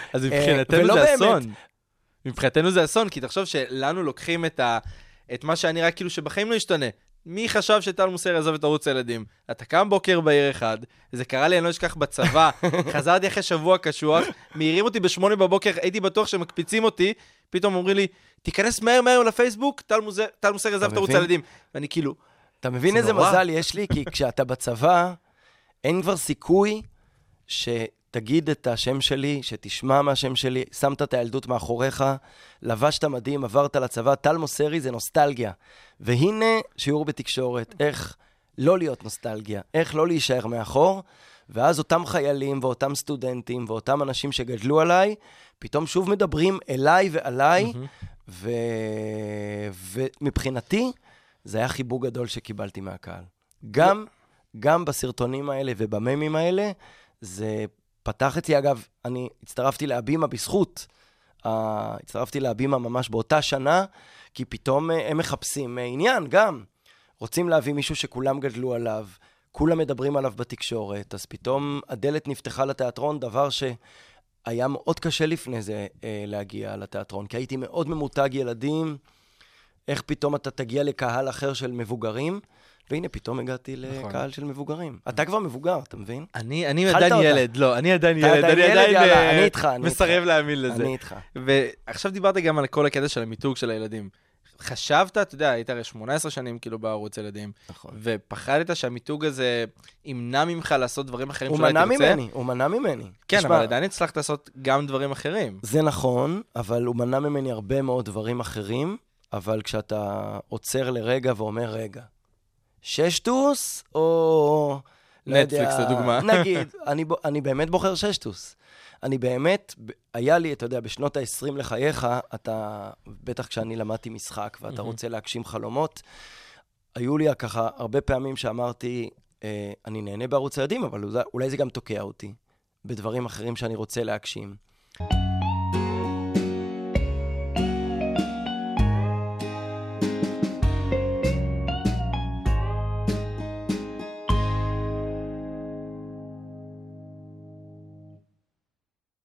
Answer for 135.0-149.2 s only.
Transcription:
Already playing: pedal steel guitar D#4 G#4 C5, steel-string acoustic guitar D#4 G#4, clean electric guitar G#5
135.11 steel-string acoustic guitar F#2, fingered electric bass F#2, clean electric guitar F#5, kick, ride
135.42 clean electric guitar A#5
135.73 steel-string acoustic guitar F#3 A#3 C#4 F#4, pedal steel guitar F#4 G#4 C5, ride
135.96 pedal steel guitar A#4 C#5
136.03 steel-string acoustic guitar C#4 F#4
136.23 clean electric guitar G#5
136.34 steel-string acoustic guitar F#3 A#3 C#4 F#4, snare, ride
136.95 fingered electric bass C#2, steel-string acoustic guitar C#3, clean electric guitar C#5, kick, ride
137.56 steel-string acoustic guitar F#3 A#3 C#4 F#4, clean electric guitar F#5, ride
137.91 clean electric guitar F5
138.01 clean electric guitar D#5
138.16 steel-string acoustic guitar F#3 A#3 C#4 F#4, clean electric guitar F5, snare, ride
138.46 clean electric guitar F#5
138.77 steel-string acoustic guitar G#2, fingered electric bass G#2, pedal steel guitar F#4 A#4, clean electric guitar G#5, kick, ride
138.81 pedal steel guitar C#5
139.05 pedal steel guitar G#4 C5 D#5
139.39 steel-string acoustic guitar G#3 C4 D#4 G#4, ride
140.01 steel-string acoustic guitar G#3 C4 D#4 G#4, snare
140.22 snare
140.43 snare
140.62 fingered electric bass F#1, steel-string acoustic guitar F#2, pedal steel guitar D#4 F#4 A#4, kick, crash
140.89 pedal steel guitar C#4, clean electric guitar C5
141.23 fingered electric bass C2, steel-string acoustic guitar F2, clean electric guitar C#5, snare, closed hi-hat
141.68 clean electric guitar F#5
141.85 fingered electric bass A#1, steel-string acoustic guitar F#2, snare, closed hi-hat
142.00 clean electric guitar F5
142.14 clean electric guitar G#5
142.46 fingered electric bass G#1, steel-string acoustic guitar G#2, pedal steel guitar F#4 C5 C#5, kick, closed hi-hat
142.71 pedal steel guitar G#4 D#5
143.07 steel-string acoustic guitar G#3 C4 D#4 G#4, snare, closed hi-hat
143.38 steel-string acoustic guitar D#4 G#4
143.69 steel-string acoustic guitar G#3 C4 D#4 G#4, snare, closed hi-hat
143.99 steel-string acoustic guitar D#4 G#4
144.29 fingered electric bass G#1, steel-string acoustic guitar G#2 D#3 G#3 C4 D#4 G#4, pedal steel guitar G#4 C5 D#5, clean electric guitar C6, kick, crash

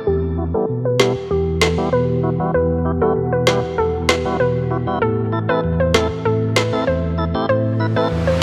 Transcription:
0.07 ambient pad E2 E3 B3 G4 F#5, tonewheel organ E2, synth pluck G4
0.38 tonewheel organ E4 F#4
0.54 tonewheel organ G3 B3 E4 G4, synth pluck A4
0.69 tonewheel organ B2
0.85 synth pluck B4
0.99 tonewheel organ G3 B3 E4 A4, synth pluck G4, snare
1.31 tonewheel organ E2, synth pluck G4
1.61 tonewheel organ E4 F#4, synth pluck A4, snare
1.78 tonewheel organ G3 B3 E4 G4
1.92 tonewheel organ B2, synth pluck B4
2.23 tonewheel organ E4 F#4
2.39 tonewheel organ G3 B3 E4 F#4
2.54 tonewheel organ E2, synth pluck B4
2.85 tonewheel organ E4 G4
3.01 tonewheel organ G3 B3 E4 F#4, synth pluck A4
3.16 tonewheel organ B2
3.33 synth pluck B4
3.47 tonewheel organ G3 B3 E4 G4, synth pluck B4, snare
3.78 tonewheel organ E2, synth pluck A4
4.09 tonewheel organ E4 F#4, synth pluck B4, snare
4.25 tonewheel organ G3 B3 E4 F#4
4.40 tonewheel organ B2, synth pluck B4
4.70 tonewheel organ E4 F#4
4.87 tonewheel organ G3 B3 E4 F#4
5.02 tonewheel organ A2, ambient pad A2 C4 A4 E5, synth pluck A4
5.32 tonewheel organ E4 A4
5.49 tonewheel organ A3 C4 E4 A4, synth pluck B4
5.64 tonewheel organ E2
5.80 synth pluck C5
5.94 tonewheel organ A3 C4 E4 A4, synth pluck A4, snare
6.25 tonewheel organ A2, synth pluck A4
6.56 tonewheel organ E4 A4, synth pluck B4, snare
6.73 tonewheel organ A3 C4 E4 A4
6.87 tonewheel organ E2, synth pluck C5
7.18 tonewheel organ E4 A4
7.34 tonewheel organ A3 C4 E4 G4
7.49 tonewheel organ A2, synth pluck C5, ambient pad D5, riser
7.80 tonewheel organ E4 B4
7.96 tonewheel organ A3 C4 E4 A4, synth pluck B4
8.11 tonewheel organ E2
8.27 synth pluck C5

